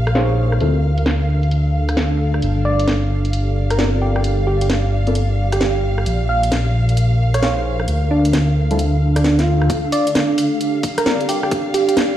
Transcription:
Already playing: detuned saw bass A#1, ambient pad A#4 F5, violin section F5
0.07 cross-stick, closed hi-hat
0.15 synth stab D#4 G#4 C5 C#5 F5, snare
0.52 cross-stick
0.61 detuned saw bass D2, synth stab G3 C4 E4 F4 A4, ambient pad D4, closed hi-hat
0.76 ambient pad A4
0.98 closed hi-hat
1.06 snare, closed hi-hat
1.43 closed hi-hat
1.51 closed hi-hat
1.89 cross-stick, closed hi-hat
1.97 snare
2.34 cross-stick
2.42 detuned saw bass G1, ambient pad G4, violin section F5, closed hi-hat
2.65 ambient pad D5, soft synth lead D5
2.80 closed hi-hat
2.88 snare, closed hi-hat
3.25 closed hi-hat
3.33 closed hi-hat
3.70 soft synth lead A#4, cross-stick, closed hi-hat
3.79 synth stab C4 F4 A4 A#4 D5, soft synth lead A#4, snare
4.02 soft synth lead G4
4.16 soft synth lead G4, cross-stick
4.24 closed hi-hat
4.47 soft synth lead G4
4.61 soft synth lead G4, closed hi-hat
4.70 snare, closed hi-hat
5.07 synth stab C4 F4 A4 A#4 D5, closed hi-hat
5.15 closed hi-hat
5.52 soft synth lead G4, cross-stick, closed hi-hat
5.61 snare
5.98 cross-stick
6.06 detuned saw bass A#1, ambient pad A#4, closed hi-hat
6.29 soft synth lead F5, ambient pad F5
6.43 closed hi-hat
6.52 snare, closed hi-hat
6.89 closed hi-hat
6.97 closed hi-hat
7.34 soft synth lead C#5, cross-stick, closed hi-hat
7.42 synth stab D#4 G#4 C5 C#5 F5, soft synth lead C#5, snare
7.80 cross-stick
7.88 detuned saw bass D2, ambient pad D4, closed hi-hat
8.10 soft synth lead D4, ambient pad A4
8.25 closed hi-hat
8.33 snare, closed hi-hat
8.71 synth stab G3 C4 E4 F4 A4, closed hi-hat
8.79 closed hi-hat
9.16 soft synth lead D4, cross-stick, closed hi-hat
9.24 soft synth lead D4, snare
9.39 soft synth lead F4, snare, closed hi-hat
9.62 cross-stick
9.70 ambient pad G4, violin section F5, kick, closed hi-hat
9.92 soft synth lead D5, open hi-hat
10.07 ambient pad D5, closed hi-hat
10.15 snare, closed hi-hat
10.38 open hi-hat
10.61 closed hi-hat
10.83 kick, open hi-hat
10.98 soft synth lead A#4, cross-stick, closed hi-hat
11.06 synth stab C4 F4 A4 A#4 D5, soft synth lead A#4, snare
11.21 closed hi-hat
11.29 soft synth lead G4, open hi-hat
11.43 soft synth lead G4, cross-stick
11.51 kick, closed hi-hat
11.74 soft synth lead G4, open hi-hat
11.88 soft synth lead G4, closed hi-hat
11.97 snare, closed hi-hat

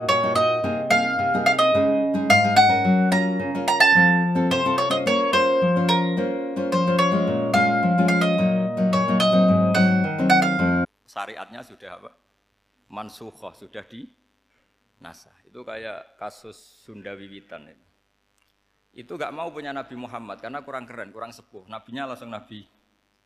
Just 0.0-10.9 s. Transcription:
Already playing: nylon-string guitar A#3 D#4 F#4
0.09 nylon-string guitar A#2, mandolin C#5
0.23 nylon-string guitar A#3 D#4 F#4
0.34 nylon-string guitar A#3 D#4 F#4, mandolin D#5
0.64 nylon-string guitar C3 A#3 D#4 G#4
0.90 nylon-string guitar A#3 D#4 G#4, mandolin F5
1.19 nylon-string guitar C3
1.34 nylon-string guitar A#3 D#4 G#4
1.46 mandolin F5
1.59 mandolin D#5
1.75 nylon-string guitar C#3 G#3 D#4 G#4
2.14 nylon-string guitar G#3 D#4 G#4
2.30 nylon-string guitar G#2, mandolin F5
2.44 nylon-string guitar G#3 D#4 G#4
2.56 mandolin F#5
2.68 nylon-string guitar C#4 A#4
2.85 nylon-string guitar F#3
3.11 nylon-string guitar C#4 F4 A#4, mandolin A#5
3.39 nylon-string guitar C#3
3.55 nylon-string guitar C#4 F4 A#4
3.68 mandolin A#5
3.80 mandolin A5
3.95 nylon-string guitar F3 C4 F4 A4
4.35 nylon-string guitar C4 F4 A4
4.51 nylon-string guitar C3, mandolin C5
4.65 nylon-string guitar C4 F4 A4
4.78 mandolin C#5
4.90 nylon-string guitar C#4 F4 C5, mandolin D#5
5.06 nylon-string guitar A#3, mandolin C#5
5.33 nylon-string guitar C#4 F4 C5, mandolin C5
5.62 nylon-string guitar F3
5.76 nylon-string guitar C#4 F4 C5
5.89 mandolin A#4
6.17 nylon-string guitar A#3 C#4 F4 C5
6.56 nylon-string guitar C#4 F4 C5
6.72 nylon-string guitar F3, mandolin C5
6.87 nylon-string guitar C#4 F4 C5
6.99 mandolin C#5
7.12 nylon-string guitar G#3 C#4 F4
7.27 nylon-string guitar A#2
7.53 nylon-string guitar G#3 C#4 F4, mandolin F5
7.83 nylon-string guitar F3
7.98 nylon-string guitar G#3 C#4 F4
8.08 mandolin F5
8.21 mandolin D#5
8.38 nylon-string guitar A#2 F#3 A#3 D#4
8.77 nylon-string guitar F#3 A#3 D#4
8.93 nylon-string guitar A#2, mandolin C#5
9.08 nylon-string guitar F#3 A#3 D#4
9.20 mandolin D#5
9.32 nylon-string guitar F#3 C4 D#4
9.48 nylon-string guitar G#2
9.75 nylon-string guitar F#3 C4 D#4, mandolin F#5
10.04 nylon-string guitar D#3
10.18 nylon-string guitar F#3 C4 D#4
10.30 mandolin F#5
10.42 mandolin F5
10.59 nylon-string guitar F2 F3 A3 C4

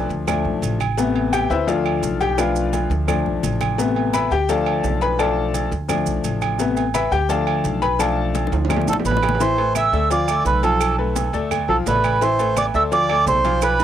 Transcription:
Already playing: upright piano F3 A3 D4
0.09 upright bass D2, cowbell, high conga, maracas
0.27 upright piano F3 A3 D4, cowbell, high conga, low conga, low agogo, claves, maracas
0.44 upright bass B1, high conga, low conga
0.62 upright bass A1, cowbell, high conga, low agogo, maracas
0.80 cowbell, high conga, low agogo, claves, maracas
0.97 upright piano C3 A3 B3, cowbell, high conga, low agogo, maracas
1.16 high conga, low agogo
1.33 upright piano G4 G5, cowbell, high conga, low agogo, claves, maracas
1.50 upright bass D2, upright piano E4 B4 C5 E5, maracas
1.67 upright piano F3 A3 D4 F4 A4 D5 F5, cowbell, high conga, low agogo, maracas
1.86 high conga, low agogo, claves
2.03 upright bass B1, cowbell, high conga, maracas
2.21 upright piano G4 G5, cowbell, low agogo, maracas
2.38 upright piano F3 A3 D4 F4 B4 D5 F5, cowbell, high bongo, low agogo, claves, maracas
2.56 high conga, maracas
2.73 cowbell, high bongo, high conga, low agogo, maracas
2.90 upright bass D2, cowbell, high bongo, high conga, maracas
3.08 upright piano F3 A3 D4, cowbell, high conga, low conga, low agogo, claves, maracas
3.25 upright bass B1, high conga, low conga
3.43 upright bass A1, cowbell, low bongo, high conga, low agogo, maracas
3.61 cowbell, low bongo, high conga, low agogo, claves, maracas
3.78 upright piano C3 A3 B3, cowbell, high conga, low agogo, maracas
3.96 low agogo
4.13 upright piano B4 E5 B5, cowbell, high conga, low agogo, claves, maracas
4.31 upright bass D2, upright piano G4 G5, maracas
4.49 upright piano F3 A3 D4 A4 D5 F5 A5, cowbell, low agogo, maracas
4.66 high conga, low agogo, claves
4.83 upright bass B1, cowbell, high conga, low timbale, maracas
5.01 upright piano B4 B5, cowbell, low agogo, maracas
5.19 upright piano F3 A3 D4 A4 D5 F5 A5, cowbell, high conga, low agogo, claves, maracas
5.37 high conga
5.54 cowbell, high conga, low agogo, maracas
5.71 upright bass D2, cowbell, high conga, maracas
5.89 upright piano F3 A3 D4, cowbell, high conga, low conga, low agogo, claves, maracas
6.06 upright bass B1, maracas
6.24 upright bass A1, cowbell, high conga, low agogo, maracas
6.42 cowbell, high conga, low agogo, claves, maracas
6.59 upright piano C3 A3 B3, cowbell, high conga, low agogo, maracas
6.77 low agogo, maracas
6.94 upright piano B4 E5 B5, cowbell, high conga, low agogo, claves, maracas
7.11 upright bass D2, upright piano G4 G5, maracas
7.29 upright piano F3 A3 D4 A4 D5 F5 A5, cowbell, high conga, low agogo, maracas
7.47 low agogo, claves
7.64 upright bass B1, cowbell, high conga, maracas
7.82 upright piano B4 B5, cowbell, low agogo, maracas
7.99 upright piano F3 A3 D4 A4 D5 F5 A5, cowbell, low agogo, claves, maracas
8.18 high conga
8.35 cowbell, high bongo, high conga, low agogo, maracas
8.47 high bongo
8.52 upright bass D2, cowbell, high conga, high timbale, maracas
8.65 high timbale
8.69 upright piano F3 A3 D4, cowbell, high bongo, high conga, low conga, low agogo, claves, maracas
8.76 low timbale
8.81 low bongo
8.87 upright bass B1, melodica A4 A5, high conga, low conga, high timbale, maracas
8.93 low bongo
9.00 low timbale
9.05 upright bass A1, melodica B4 B5, cowbell, low bongo, high conga, low agogo, maracas
9.11 low timbale
9.17 low bongo
9.22 cowbell, high conga, low timbale, low agogo, claves, maracas
9.29 low bongo
9.35 low timbale
9.40 upright piano E3 E4 E5, melodica C5 C6, cowbell, low agogo, maracas
9.58 upright piano A3 A4 B4, high conga, low agogo
9.75 melodica E5 E6, cowbell, high conga, low agogo, claves, maracas
9.92 upright bass D2, upright piano A3 A4 D5, maracas
10.10 upright piano F3 F4 F5, melodica D5 D6, cowbell, low agogo, maracas
10.28 upright piano A3 A4 D5, high conga, low agogo, claves, maracas
10.45 upright bass B1, melodica B4 B5, cowbell, high conga, maracas
10.63 upright piano F3 F4 F5, melodica A4 A5, cowbell, low agogo, maracas
10.81 cowbell, low agogo, claves, maracas
10.98 upright piano A3 A4 B4, high conga
11.16 cowbell, high conga, low agogo, maracas
11.33 upright bass D2, upright piano A3 A4 D5, cowbell, high conga, maracas
11.51 cowbell, high conga, low conga, low agogo, claves, maracas
11.68 upright bass B1, upright piano F3 F4 F5, melodica A4 A5, high conga
11.86 upright bass A1, upright piano A3 A4 D5, melodica B4 B5, cowbell, high conga, low timbale, low agogo, maracas
12.04 cowbell, high conga, low agogo, claves, maracas
12.21 upright piano E3 E4 E5, melodica C5 C6, cowbell, high conga, low agogo, maracas
12.39 upright piano A3 A4 B4, high conga, low agogo, maracas
12.57 melodica D5 D6, cowbell, high conga, low agogo, claves, maracas
12.74 upright bass D2, upright piano A3 A4 D5, melodica E5 E6, maracas
12.92 upright piano F3 F4 F5, melodica D5 D6, cowbell, high conga, low agogo, maracas
13.09 upright piano A3 A4 D5, high conga, low agogo, claves
13.26 upright bass B1, melodica C5 C6, cowbell, high conga, low timbale, maracas
13.44 upright piano F3 F4 F5, cowbell, low agogo, maracas
13.62 melodica B4 B5, cowbell, high conga, high timbale, low agogo, claves, maracas
13.80 upright piano A3, high conga, high timbale, maracas

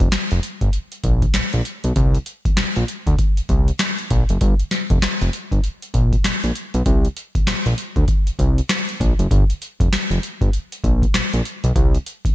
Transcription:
0.00 analog synth bass F1, kick, closed hi-hat
0.12 snare, clap, closed hi-hat
0.31 analog synth bass F1, closed hi-hat
0.43 closed hi-hat
0.61 analog synth bass G1, kick, closed hi-hat
0.73 closed hi-hat
0.92 closed hi-hat
1.04 analog synth bass A#1, kick, closed hi-hat
1.22 kick, closed hi-hat
1.34 analog synth bass A#1, snare, clap, closed hi-hat
1.53 analog synth bass A#1, closed hi-hat
1.65 closed hi-hat
1.84 analog synth bass B1, closed hi-hat
1.96 analog synth bass C2, kick, closed hi-hat
2.15 closed hi-hat
2.26 closed hi-hat
2.45 analog synth bass A#1, kick, closed hi-hat
2.57 analog synth bass A#1, snare, clap, closed hi-hat
2.76 analog synth bass A#1, closed hi-hat
2.88 closed hi-hat
3.07 analog synth bass D2, kick, closed hi-hat
3.19 kick, closed hi-hat
3.37 closed hi-hat
3.49 analog synth bass C2, kick, closed hi-hat
3.68 closed hi-hat
3.79 snare, clap, closed hi-hat
3.99 closed hi-hat
4.10 analog synth bass A#1, kick, closed hi-hat
4.29 analog synth bass F#1, closed hi-hat
4.41 analog synth bass G1, kick, closed hi-hat
4.60 closed hi-hat
4.71 snare, closed hi-hat
4.90 analog synth bass F1, kick, closed hi-hat
5.02 snare, clap, closed hi-hat
5.21 analog synth bass F1, closed hi-hat
5.33 closed hi-hat
5.52 analog synth bass G1, kick, closed hi-hat
5.64 closed hi-hat
5.82 closed hi-hat
5.94 analog synth bass A#1, kick, closed hi-hat
6.13 kick, closed hi-hat
6.25 analog synth bass A#1, snare, clap, closed hi-hat
6.44 analog synth bass A#1, closed hi-hat
6.55 closed hi-hat
6.74 analog synth bass B1, closed hi-hat
6.86 analog synth bass C2, kick, closed hi-hat
7.05 closed hi-hat
7.17 closed hi-hat
7.35 analog synth bass A#1, kick, closed hi-hat
7.47 analog synth bass A#1, snare, clap, closed hi-hat
7.66 analog synth bass A#1, closed hi-hat
7.78 closed hi-hat
7.96 analog synth bass D2, kick, closed hi-hat
8.08 kick, closed hi-hat
8.27 closed hi-hat
8.39 analog synth bass C2, kick, closed hi-hat
8.58 closed hi-hat
8.69 snare, clap, closed hi-hat
8.89 closed hi-hat
9.00 analog synth bass A#1, kick, closed hi-hat
9.19 analog synth bass F#1, closed hi-hat
9.31 analog synth bass G1, kick, closed hi-hat
9.50 closed hi-hat
9.62 closed hi-hat
9.80 analog synth bass F1, kick, closed hi-hat
9.93 snare, clap, closed hi-hat
10.11 analog synth bass F1, closed hi-hat
10.23 closed hi-hat
10.41 analog synth bass G1, kick, closed hi-hat
10.53 closed hi-hat
10.72 closed hi-hat
10.84 analog synth bass A#1, kick, closed hi-hat
11.02 kick, closed hi-hat
11.14 analog synth bass A#1, snare, clap, closed hi-hat
11.34 analog synth bass A#1, closed hi-hat
11.45 closed hi-hat
11.64 analog synth bass B1, closed hi-hat
11.76 analog synth bass C2, kick, closed hi-hat
11.95 closed hi-hat
12.06 closed hi-hat
12.25 analog synth bass A#1, kick, closed hi-hat

